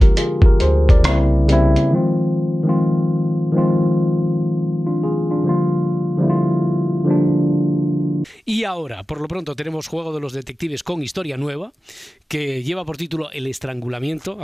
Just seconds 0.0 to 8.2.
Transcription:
Already playing: tine electric piano D3 F3 G#3 A#3 C4 D#4 F4
0.00 tine electric piano G4 A#4, kick, closed hi-hat
0.17 tine electric piano F4 G#4, closed hi-hat
0.42 sub bass D2, tine electric piano A#4, kick
0.47 tine electric piano G4
0.60 sub bass D2, tine electric piano G#4 C5, closed hi-hat
0.89 tine electric piano A#4 D5, kick, closed hi-hat
1.03 sub bass C2, tine electric piano C#3 G3 A#3, cross-stick, closed hi-hat
1.07 tine electric piano C4 E4
1.47 tine electric piano C#3 G3 A#3, closed hi-hat
1.51 tine electric piano C4 E4
1.76 closed hi-hat
1.90 tine electric piano D#3 F3 G#3
1.95 tine electric piano C4 F4
2.63 tine electric piano D#3 F3 G#3
2.67 tine electric piano C4 F4
3.52 tine electric piano D#3 F3 G#3
3.56 tine electric piano C4 F4
4.86 tine electric piano D4 F4
5.03 tine electric piano F4 G#4
5.31 tine electric piano D4 F4
5.44 tine electric piano D3 F3 G3
5.48 tine electric piano A#3 F4
6.17 tine electric piano D3 F3 G3
6.22 tine electric piano A#3 E4
6.30 tine electric piano F4
7.05 tine electric piano D3 F3 G3
7.09 tine electric piano A#3 D4

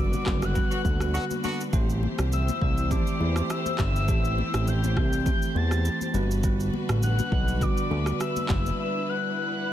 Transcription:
Already playing: analog synth bass F#1, marimba D3 G3 B3 F#4, string section G3 D4 F#4 B4
0.00 soft synth lead D6
0.13 high conga, shaker
0.26 analog synth bass F#1, marimba D3 G3 B3 F#4, kick, cross-stick, clap
0.42 soft synth lead F#6, cross-stick, shaker
0.55 marimba D3 G3 B3 F#4, kick, low conga, shaker
0.71 horn section D3 B3 F#4, shaker
0.85 analog synth bass D2, kick, high conga, shaker
1.00 marimba D3 G3 B3 F#4, cross-stick, shaker
1.14 horn section D3 B3 F#4, shaker
1.31 high conga, shaker
1.44 horn section D3 B3 F#4, high conga, shaker
1.61 shaker
1.73 analog synth bass A1, marimba E3 A3 C4 G4, string section A3 E4 G4 C5, kick, shaker
1.90 shaker
2.03 high conga
2.19 analog synth bass C2, cross-stick, shaker
2.32 soft synth lead E6, low conga, shaker
2.48 high conga, shaker
2.61 analog synth bass C2, marimba E3 A3 C4 G4, soft synth lead E6, kick
2.78 shaker
2.91 marimba E3 A3 C4 G4, soft synth lead D6, kick, low conga, shaker
3.07 shaker
3.20 analog synth bass E2, high conga
3.36 marimba E3 A3 C4 G4, cross-stick, shaker
3.50 soft synth lead E6, cross-stick, shaker
3.66 high conga, shaker
3.78 analog synth bass G1, soft synth lead E6, kick, cross-stick, clap, high conga, shaker
3.96 shaker
4.08 analog synth bass A1, marimba E3 A3 C4 G4, kick, shaker
4.25 shaker
4.38 high conga
4.54 analog synth bass A1, marimba E3 A3 C4 G4, cross-stick, shaker
4.68 soft synth lead G6, low conga, shaker
4.84 high conga, shaker
4.96 analog synth bass C2, marimba E3 A3 C4 G4, kick, cross-stick
5.13 shaker
5.25 marimba E3 A3 C4 G4, soft synth lead G6, kick, low conga, shaker
5.42 shaker
5.55 analog synth bass E2, soft synth lead A6, high conga
5.71 marimba E3 A3 C4 G4, cross-stick, shaker
5.85 shaker
6.01 high conga, shaker
6.14 analog synth bass G1, marimba D3 G3 B3 F#4, string section G3 D4 F#4 B4, high conga, shaker
6.31 shaker
6.43 marimba D3 G3 B3 F#4, kick, shaker
6.60 shaker
6.74 high conga
6.89 analog synth bass A1, cross-stick, shaker
7.03 soft synth lead F#6, low conga, shaker
7.19 high conga, shaker
7.32 analog synth bass B1, marimba D3 G3 B3 F#4, kick
7.48 shaker
7.61 marimba D3 G3 B3 F#4, soft synth lead D6, kick, low conga, shaker
7.77 shaker
7.91 analog synth bass D2, high conga
8.06 marimba D3 G3 B3 F#4, cross-stick, shaker
8.20 soft synth lead E6, cross-stick, shaker
8.36 high conga, shaker
8.49 analog synth bass F#1, string section E4, kick, cross-stick, clap, high conga, shaker
8.66 shaker
8.80 soft synth lead E6
9.09 soft synth lead F#6

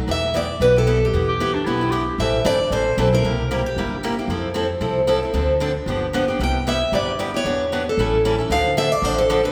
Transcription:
0.07 upright bass E2, steel-string acoustic guitar E3 B3 E4 G4
0.11 steel-string acoustic guitar E5
0.34 steel-string acoustic guitar E3 B3 E4 G4 D5
0.60 upright bass B1, steel-string acoustic guitar E3 B3 E4 G4 B4
0.76 steel-string acoustic guitar B3 E4 G4 A4
0.87 steel-string acoustic guitar E3 B3 E4 G4
1.05 steel-string acoustic guitar G4
1.13 upright bass E2, steel-string acoustic guitar E3 B3 E4 G4
1.28 clarinet G4
1.40 steel-string acoustic guitar E3 B3 E4 G4
1.54 clarinet D4
1.65 upright bass B1, steel-string acoustic guitar E3 B3 E4 G4, clarinet E4
1.81 steel-string acoustic guitar B3 E4 G4
1.91 steel-string acoustic guitar E3 B3 E4 G4, clarinet G4
2.18 upright bass A1, steel-string acoustic guitar E3 G3 C4 E4 A4 E5
2.45 upright bass G1, steel-string acoustic guitar E3 G3 C4 E4 A4 D5
2.70 upright bass A1, steel-string acoustic guitar E3 G3 C4 E4 A4 C5
2.97 upright bass B1, steel-string acoustic guitar E3 G3 C4 E4 A4
3.13 steel-string acoustic guitar C4 E4 A4 A#4
3.23 upright bass C2, steel-string acoustic guitar C3 G3 A#3 E4 G4
3.51 steel-string acoustic guitar C3 G3 A#3 E4 G4
3.66 steel-string acoustic guitar G4
3.76 upright bass G1, steel-string acoustic guitar C3 G3 A#3 E4 G4
4.03 steel-string acoustic guitar C3 G3 A#3 E4 G4
4.19 steel-string acoustic guitar A#3 E4 G4
4.28 upright bass F2, steel-string acoustic guitar F3 C4 E4 A4
4.54 steel-string acoustic guitar F3 C4 E4 A4
4.80 upright bass C2, steel-string acoustic guitar F3 C4 E4 A4
5.07 steel-string acoustic guitar F3 C4 E4 A4
5.23 steel-string acoustic guitar C4 E4 A4
5.34 upright bass D2, steel-string acoustic guitar D3 F3 C4 D4 A4
5.60 steel-string acoustic guitar D3 F3 C4 D4 A4
5.86 upright bass G1, steel-string acoustic guitar D3 F3 B3 D4 G4
6.13 steel-string acoustic guitar D3 F3 B3 D4 G4
6.28 steel-string acoustic guitar B3 D4 G4
6.39 upright bass C2, steel-string acoustic guitar C3 G3 B3 E4 G4
6.43 steel-string acoustic guitar G5
6.67 steel-string acoustic guitar C3 G3 B3 E4 G4 E5
6.92 upright bass G1, steel-string acoustic guitar C3 G3 B3 E4 G4 D5
7.19 steel-string acoustic guitar C3 G3 B3 E4 G4
7.34 steel-string acoustic guitar B3 E4 G4 C#5
7.45 upright bass E2, steel-string acoustic guitar E3 B3 D4 G4
7.72 steel-string acoustic guitar E3 B3 D4 G4
7.89 steel-string acoustic guitar A4
7.97 upright bass A1, steel-string acoustic guitar E3 G3 C#4 E4 A4
8.25 steel-string acoustic guitar E3 G3 C#4 E4 A4
8.38 steel-string acoustic guitar C#4 E4 A4
8.50 upright bass D2, steel-string acoustic guitar D3 F3 C4 D4 A4 F5
8.77 steel-string acoustic guitar D3 F3 C4 D4 A4 E5
8.92 steel-string acoustic guitar D5
9.02 upright bass A1, steel-string acoustic guitar D3 F3 C4 D4 A4 C5
9.18 steel-string acoustic guitar A4
9.30 steel-string acoustic guitar D3 F3 C4 D4 A4
9.43 steel-string acoustic guitar C4 D4 A4 B4

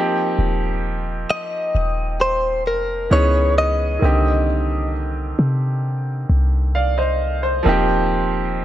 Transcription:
Already playing: grand piano F3 A#3 C4 D#4 G4
0.39 808-style bass D#1
1.30 clean electric guitar D#5
1.75 808-style bass D#1
2.21 clean electric guitar C5
2.66 808-style bass F1, clean electric guitar A#4
3.10 808-style bass C#2, grand piano E3 B3 C#4 D#4 G#4, clean electric guitar C#5
3.58 clean electric guitar D#5
3.99 808-style bass C2, grand piano D#3 A#3 C4
4.04 grand piano D3 G4
5.39 808-style bass C3
6.30 808-style bass C2
6.75 grand piano D5 F5
6.98 grand piano C5 D#5
7.43 grand piano C5
7.63 808-style bass D#1, grand piano F3 A#3 C4
7.67 grand piano D#4 G4

